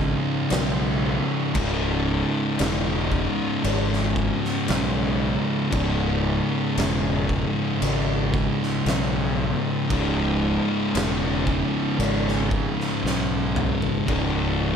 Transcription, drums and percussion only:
0.50 snare loud
0.50 crash medium
1.55 kick loud
1.55 crash medium
2.59 snare loud
2.59 crash medium
3.12 kick loud
3.64 crash medium
3.93 snare soft
4.16 kick medium
4.45 snare soft
4.68 snare loud
4.68 crash medium
5.72 kick loud
5.72 crash medium
6.77 snare loud
6.77 crash medium
7.29 kick loud
7.82 crash medium
8.34 kick loud
8.63 snare soft
8.86 snare loud
8.86 crash medium
9.90 kick loud
9.90 crash medium
10.95 snare loud
10.95 crash medium
11.47 kick loud
12.00 crash medium
12.28 snare soft
12.51 kick loud
12.81 snare soft
13.06 snare medium
13.56 mid tom loud
13.82 floor tom medium
14.08 kick loud
14.08 crash medium

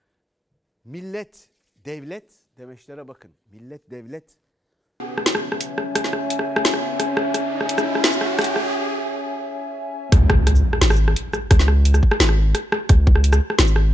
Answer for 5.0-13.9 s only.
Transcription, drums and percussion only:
5.18 cross-stick medium
5.26 snare loud
5.26 closed hi-hat medium
5.35 cross-stick medium
5.52 cross-stick medium
5.61 closed hi-hat medium
5.78 cross-stick medium
5.95 cross-stick medium
5.95 closed hi-hat medium
6.04 snare soft
6.13 cross-stick medium
6.30 closed hi-hat medium
6.39 cross-stick soft
6.56 cross-stick medium
6.65 snare loud
6.65 closed hi-hat medium
6.74 cross-stick medium
7.00 cross-stick medium
7.00 closed hi-hat medium
7.17 cross-stick medium
7.34 cross-stick soft
7.34 closed hi-hat medium
7.61 cross-stick medium
7.69 closed hi-hat medium
7.78 cross-stick medium
7.78 shaker medium
7.95 cross-stick medium
8.04 snare loud
8.04 closed hi-hat medium
8.13 shaker medium
8.21 cross-stick soft
8.39 cross-stick medium
8.39 closed hi-hat soft
8.41 closed hi-hat soft
8.44 closed hi-hat medium
8.56 cross-stick medium
10.12 kick loud
10.12 cross-stick medium
10.12 closed hi-hat medium
10.30 kick loud
10.30 cross-stick medium
10.47 cross-stick medium
10.47 closed hi-hat medium
10.56 shaker medium
10.73 cross-stick medium
10.82 snare loud
10.82 closed hi-hat medium
10.90 cross-stick medium
10.90 shaker medium
10.93 shaker medium
10.96 shaker soft
11.08 cross-stick medium
11.16 closed hi-hat medium
11.33 cross-stick medium
11.33 shaker soft
11.51 kick loud
11.51 cross-stick medium
11.51 closed hi-hat medium
11.59 snare soft
11.68 cross-stick medium
11.85 closed hi-hat medium
11.94 cross-stick medium
11.94 shaker medium
12.03 kick medium
12.11 cross-stick medium
12.20 snare loud
12.20 closed hi-hat medium
12.29 cross-stick medium
12.55 cross-stick medium
12.55 closed hi-hat medium
12.72 cross-stick medium
12.89 kick loud
12.89 cross-stick soft
12.89 closed hi-hat medium
13.07 kick loud
13.16 cross-stick soft
13.24 closed hi-hat medium
13.33 cross-stick medium
13.33 shaker medium
13.50 cross-stick medium
13.59 snare loud
13.59 closed hi-hat medium
13.67 shaker medium
13.76 cross-stick medium

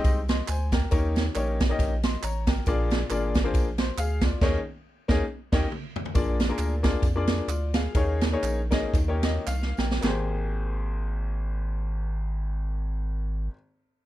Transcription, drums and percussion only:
0.04 kick loud
0.04 ride medium
0.04 tambourine medium
0.28 snare loud
0.28 ride medium
0.28 tambourine medium
0.48 clap loud
0.48 ride medium
0.48 tambourine loud
0.72 kick loud
0.72 snare loud
0.72 ride medium
0.72 tambourine medium
0.91 kick loud
0.91 ride medium
0.91 tambourine medium
1.16 snare loud
1.16 ride medium
1.16 tambourine medium
1.35 clap medium
1.35 ride medium
1.35 tambourine medium
1.60 kick loud
1.60 snare loud
1.60 ride medium
1.60 tambourine medium
1.79 kick loud
1.79 ride medium
1.79 tambourine medium
2.03 snare loud
2.03 ride medium
2.03 tambourine medium
2.23 clap loud
2.23 ride medium
2.23 tambourine loud
2.47 kick loud
2.47 snare loud
2.47 ride medium
2.47 tambourine medium
2.66 kick loud
2.66 ride medium
2.66 tambourine medium
2.91 snare loud
2.91 ride medium
2.91 tambourine medium
3.10 clap medium
3.10 ride medium
3.10 tambourine medium
3.34 kick medium
3.34 snare loud
3.34 ride medium
3.34 tambourine medium
3.54 kick loud
3.54 ride medium
3.54 tambourine medium
3.78 snare loud
3.78 ride medium
3.78 tambourine soft
3.98 clap loud
3.98 ride medium
3.98 tambourine loud
4.21 kick loud
4.21 snare loud
4.21 ride medium
4.21 tambourine medium
4.41 kick loud
4.41 snare loud
4.41 crash medium
5.09 kick loud
5.09 snare loud
5.52 kick loud
5.52 snare loud
5.52 crash medium
5.72 mid tom medium
5.96 floor tom loud
6.05 floor tom loud
6.15 kick loud
6.15 ride medium
6.15 tambourine medium
6.40 snare loud
6.40 ride medium
6.40 tambourine medium
6.58 clap medium
6.58 ride medium
6.58 tambourine medium
6.84 kick medium
6.84 snare loud
6.84 ride medium
6.84 tambourine medium
7.02 kick loud
7.02 ride medium
7.02 tambourine medium
7.27 snare loud
7.27 ride medium
7.27 tambourine medium
7.48 clap loud
7.48 ride medium
7.48 tambourine loud
7.74 snare loud
7.74 ride medium
7.74 tambourine medium
7.95 kick loud
7.95 ride medium
7.95 tambourine medium
8.21 snare loud
8.21 ride medium
8.21 tambourine medium
8.43 clap medium
8.43 ride medium
8.43 tambourine medium
8.71 kick medium
8.71 snare loud
8.71 ride medium
8.71 tambourine medium
8.94 kick loud
8.94 ride medium
8.94 tambourine medium
9.23 snare loud
9.23 ride medium
9.23 tambourine medium
9.47 snare medium
9.47 clap loud
9.47 tambourine loud
9.62 snare medium
9.77 snare loud
9.77 tambourine medium
9.91 snare loud
10.03 snare loud
10.03 clap medium

